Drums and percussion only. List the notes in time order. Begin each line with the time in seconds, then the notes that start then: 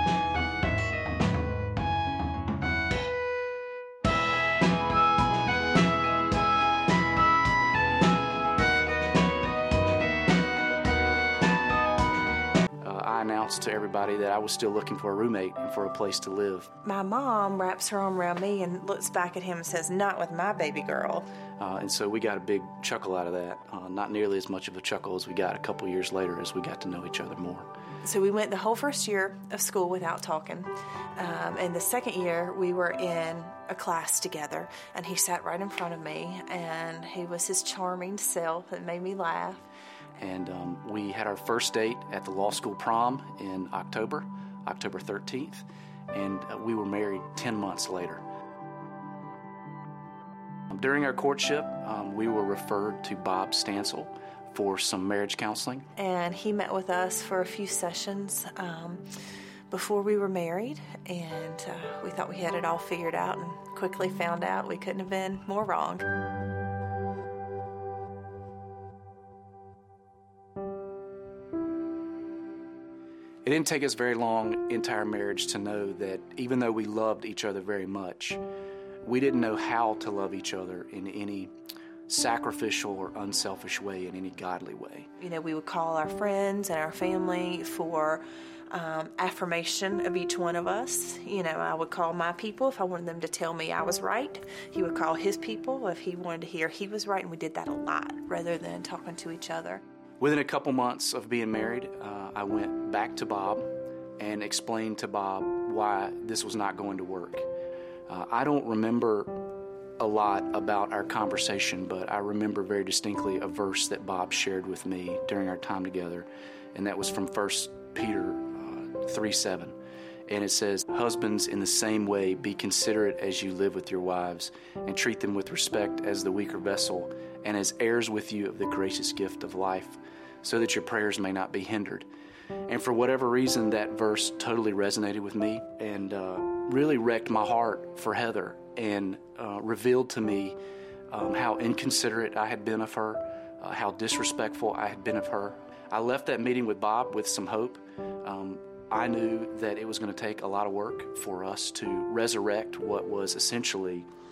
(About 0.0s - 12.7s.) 0.06 snare
0.34 floor tom
0.63 kick, floor tom
1.06 floor tom
1.20 snare, mid tom
1.34 floor tom
1.77 kick, floor tom
2.19 floor tom
2.48 mid tom
2.62 floor tom
2.91 kick, crash
4.05 kick, crash
4.61 snare, closed hi-hat
4.90 kick
5.18 kick, closed hi-hat
5.33 snare
5.75 snare, closed hi-hat
6.32 kick, closed hi-hat
6.88 snare, closed hi-hat
7.17 kick
7.45 kick, closed hi-hat
8.01 snare, closed hi-hat
8.58 kick, closed hi-hat
9.00 snare
9.15 snare, closed hi-hat
9.43 kick
9.71 kick, closed hi-hat
9.86 snare
10.28 snare, closed hi-hat
10.85 kick, closed hi-hat
11.41 snare, closed hi-hat
11.70 kick
11.98 kick, closed hi-hat
12.12 snare
12.55 snare, closed hi-hat